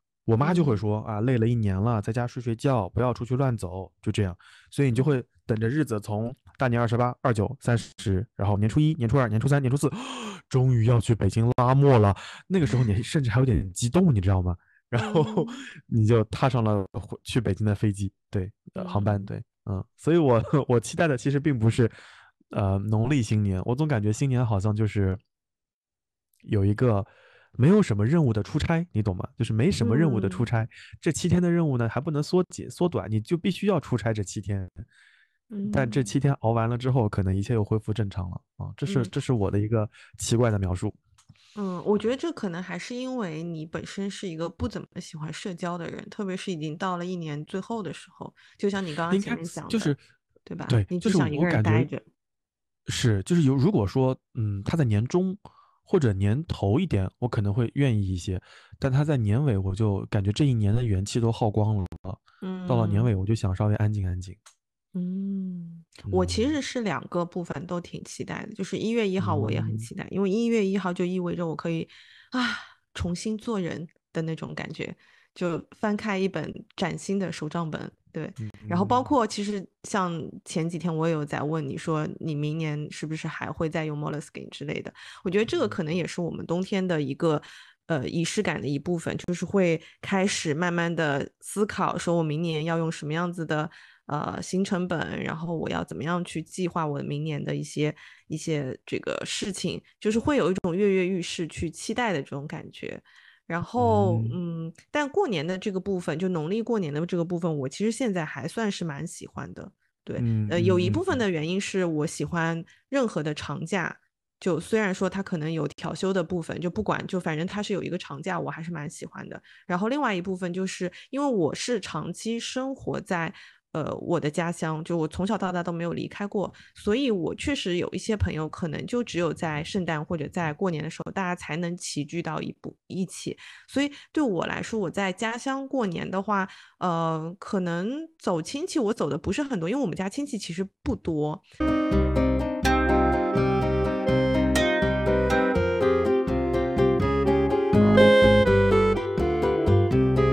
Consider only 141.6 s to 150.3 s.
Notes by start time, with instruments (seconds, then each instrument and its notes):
Already playing: alto saxophone D#4, mandolin D#4
141.67 nylon-string guitar C4 D#4 D5
141.91 upright bass C2, nylon-string guitar G3
142.16 nylon-string guitar C4 D#4 D5
142.39 nylon-string guitar C4 D4 D#4
142.63 upright bass C2, nylon-string guitar C3, mandolin C4, alto saxophone D#4
142.87 nylon-string guitar G3 C4 D#4, alto saxophone F4
143.12 nylon-string guitar G3 C4 D#4
143.32 upright bass C2, alto saxophone G4
143.37 nylon-string guitar G3
143.61 nylon-string guitar G3 C4 D#4
143.84 nylon-string guitar G3 C4 D#4
144.06 upright bass C2, nylon-string guitar C3, alto saxophone C5
144.34 nylon-string guitar G3 C4 D#4
144.55 nylon-string guitar G3 C4 D#4, mandolin D#4, alto saxophone F4
144.82 upright bass C2, nylon-string guitar G3, alto saxophone G4
145.06 nylon-string guitar G3 C4 D#4, alto saxophone B4
145.30 nylon-string guitar G3 C4 D#4, mandolin C4
145.54 upright bass F2, nylon-string guitar F3, alto saxophone A#4
145.80 nylon-string guitar C4 F4 G4, alto saxophone G#4
146.05 nylon-string guitar C4 F4 G4, alto saxophone G4
146.23 alto saxophone G4
146.27 upright bass C2, nylon-string guitar C3, alto saxophone F4
146.53 nylon-string guitar C4 F4 G4
146.76 upright bass C2, nylon-string guitar C4 F4 G4
147.00 upright bass C#2, nylon-string guitar C#3, alto saxophone G#4
147.25 nylon-string guitar C#4 F4 G#4, alto saxophone G4
147.48 nylon-string guitar C#4 F4 G#4, alto saxophone G4
147.73 upright bass G#1, nylon-string guitar G#3, alto saxophone G#4
147.97 nylon-string guitar C#4 F4 G#4, alto saxophone C5
148.22 upright bass G#1, nylon-string guitar C#4 F4 G#4
148.45 upright bass G1, nylon-string guitar G3, alto saxophone B4
148.71 nylon-string guitar F4 G4 B4, alto saxophone A4
148.95 nylon-string guitar F4 G4 B4, alto saxophone G4
149.17 upright bass D2, nylon-string guitar D3, alto saxophone F4
149.42 nylon-string guitar F4 G4 B4
149.57 alto saxophone E4
149.66 upright bass G2, nylon-string guitar F4 G4 B4
149.71 alto saxophone F4
149.91 upright bass C2, nylon-string guitar C3, alto saxophone G4
150.16 nylon-string guitar C4 E4 G4, alto saxophone G#4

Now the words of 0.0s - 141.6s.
我妈就会说啊，累了一年了，在家睡睡觉，不要出去乱走，就这样。所以你就会等着日子从大年二十八、二九、三十，然后年初一、年初二、年初三、年初四，终于要去北京拉磨了。那个时候你甚至还有点激动，你知道吗？然后你就踏上了去北京的飞机，对，航班，对，嗯，所以我我期待的其实并不是，呃，农历新年，我总感觉新年好像就是有一个没有什么任务的出差，你懂吗？就是没什么任务的出差，这七天的任务呢还不能缩减缩短，你就必须要出差这七天，但这七天熬完了之后，可能一切又恢复正常了啊，这是这是我的一个奇怪的描述。嗯，我觉得这可能还是因为你本身是一个不怎么喜欢社交的人，特别是已经到了一年最后的时候，就像你刚刚前面讲的，就是对吧？对，你就是想一个人待着。是，就是有如果说，嗯，他在年中或者年头一点，我可能会愿意一些，但他在年尾，我就感觉这一年的元气都耗光了。嗯，到了年尾，我就想稍微安静安静。嗯，我其实是两个部分都挺期待的，就是一月一号我也很期待，因为一月一号就意味着我可以啊重新做人的那种感觉，就翻开一本崭新的手账本，对。然后包括其实像前几天我也有在问你说，你明年是不是还会再用 Moleskine 之类的？我觉得这个可能也是我们冬天的一个呃仪式感的一部分，就是会开始慢慢的思考，说我明年要用什么样子的。呃，行程本，然后我要怎么样去计划我明年的一些一些这个事情，就是会有一种跃跃欲试、去期待的这种感觉。然后，嗯，但过年的这个部分，就农历过年的这个部分，我其实现在还算是蛮喜欢的。对，呃，有一部分的原因是我喜欢任何的长假，就虽然说它可能有调休的部分，就不管，就反正它是有一个长假，我还是蛮喜欢的。然后另外一部分就是因为我是长期生活在。呃，我的家乡就我从小到大都没有离开过，所以我确实有一些朋友，可能就只有在圣诞或者在过年的时候，大家才能齐聚到一步一起。所以对我来说，我在家乡过年的话，呃，可能走亲戚我走的不是很多，因为我们家亲戚其实不多，